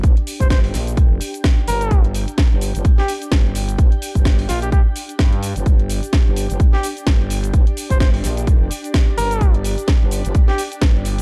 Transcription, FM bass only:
X:1
M:4/4
L:1/16
Q:"Swing 16ths" 1/4=128
K:Gm
V:1 name="FM bass" clef=bass
G,,, z2 G,,,3 B,,,2 F,,,2 z4 G,,,2 | G,,,3 z2 G,,,2 G,,, z4 G,,,4 | G,,, z2 G,,,3 B,,,2 z4 G,,3 G,,, | G,,,3 z2 G,,,2 G,,, z4 G,,,4 |
G,,, z2 G,,,3 B,,,2 F,,,2 z4 G,,,2 | G,,,3 z2 G,,,2 G,,, z4 G,,,4 |]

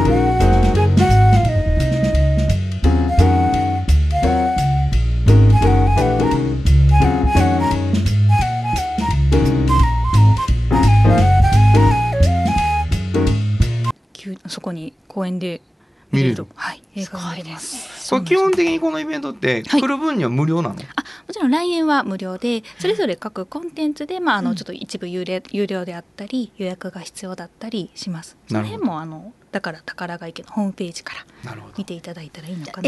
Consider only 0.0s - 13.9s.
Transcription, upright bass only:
X:1
M:4/4
L:1/8
Q:"Swing" 1/4=173
K:Ebdor
V:1 name="Upright bass" clef=bass
B,,,2 F,,,2 G,,,2 A,,,2 | (3B,,, G,,, E,,, C,,2 D,,2 G,,2 | E,,2 F,,2 G,,2 =D,,2 | E,,2 D,,2 B,,,2 A,,,2 |
G,,,2 B,,,2 C,,2 D,,2 | E,,2 F,,2 G,,2 A,,2 | B,,2 E,,2 D,,2 C,,2 | B,,,2 A,,, z B,,,2 A,,,2 |
G,,,2 A,,,2 B,,,2 F,,2 | E,,2 G,,2 A,,2 B,,2 |]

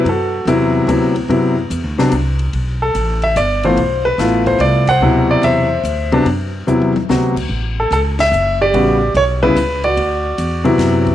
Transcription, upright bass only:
X:1
M:3/4
L:1/8
Q:"Swing" 1/4=145
K:Dmix
V:1 name="Upright bass" clef=bass
F,,2 E,,2 D,,2 | F,,2 (3E,, D,, C,, C,,2 | B,,,2 A,,,2 G,,,2 | B,,,2 A,,,2 C,,2 |
D,,2 E,,2 D,,2 | F,,2 E,,2 D,,2 | A,,,2 ^C,,2 F,,,2 | A,,,2 B,,,2 ^C,,2 |
D,,2 E,,2 F,,2 |]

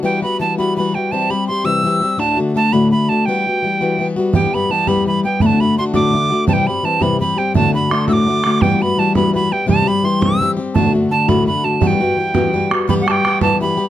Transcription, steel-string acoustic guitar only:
X:1
M:6/8
L:1/8
Q:3/8=112
K:Em
V:1 name="Steel-string acoustic guitar"
[E,G,B,F] [G,B,F] [E,G,B,F] [E,G,B,F] [E,G,B,F] [G,B,F] | [C,E,G,CG] [G,CG] [E,G,CG] [C,E,G,CG] [E,G,CG] [G,CG] | [D,,A,,D,A,DF] [D,A,DF] [D,A,DF] [D,,A,,D,A,DF] [D,A,DF] [D,A,DF] | [E,G,B,F] [G,B,F] [E,G,B,F] [E,G,B,F] [E,G,B,F] [G,B,F] |
[E,G,B,G] [G,B,G] [E,G,B,G] [E,G,B,G] [E,G,B,G] [G,B,G] | [D,,A,,D,A,DF] [D,A,DF] [D,A,DF] [D,,A,,D,A,DF] [D,A,DF] [D,A,DF] | [C,E,G,CG] [G,CG] [E,G,CG] [C,E,G,CG] [G,CG] [G,CG] | [D,,A,,D,A,DF] [D,A,DF] [D,A,DF] [D,,A,,D,A,DF] [D,A,DF] [D,A,DF] |
[E,G,B,F] [G,B,F] [E,G,B,F] [E,G,B,F] [E,G,B,F] [G,B,F] | [C,E,G,CG] [G,CG] [E,G,CG] [C,E,G,CG] [E,G,CG] [G,CG] | [D,,A,,D,A,DF] [D,A,DF] [D,A,DF] [D,,A,,D,A,DF] [D,A,DF] [D,A,DF] | [E,G,B,F] [G,B,F] [E,G,B,F] [E,G,B,F] [E,G,B,F] [G,B,F] |
[E,G,B,G] [G,B,G] [E,G,B,G] [E,G,B,G] [E,G,B,G] [G,B,G] |]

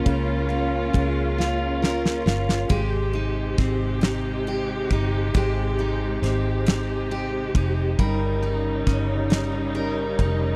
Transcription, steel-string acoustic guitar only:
X:1
M:6/8
L:1/8
Q:3/8=45
K:Ab
V:1 name="Steel-string acoustic guitar"
[D,A,FB] F A, F B F | [A,G] E C E G E | [A,G] E C E G E | [G,B] E D E B E |]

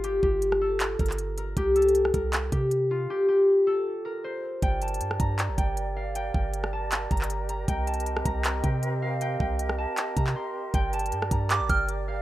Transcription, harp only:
X:1
M:4/4
L:1/8
Q:1/4=157
K:Gm
V:1 name="Harp"
G G2 A z B2 B | G A2 B z G2 F | G G2 A z B c2 | g a2 b z g2 f |
g g2 a z b2 b | g a2 b z g2 f | g g2 a z b c'2 | g a2 b z g2 f |]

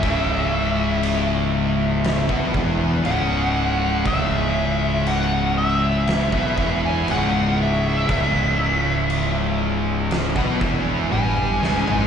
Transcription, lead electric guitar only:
X:1
M:4/4
L:1/16
Q:1/4=60
K:C#m
V:1 name="Lead electric guitar"
e8- e2 z2 f4 | e4 f2 e4- e g f2 e2- | e6 z6 g4 |]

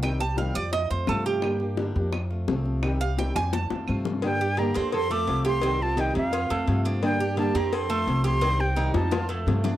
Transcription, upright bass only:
X:1
M:4/4
L:1/8
Q:1/4=172
K:Fmix
V:1 name="Upright bass" clef=bass
C,,3 F,,2 F,, G,,2- | G,,3 F,,3 C,,2- | C,,3 F,,2 F,, G,,2- | G,,3 F,,3 C,,2- |
C,,3 F,,2 F,, G,,2- | G,,3 F,,3 C,,2- | C,,3 F,,3 G,,2 |]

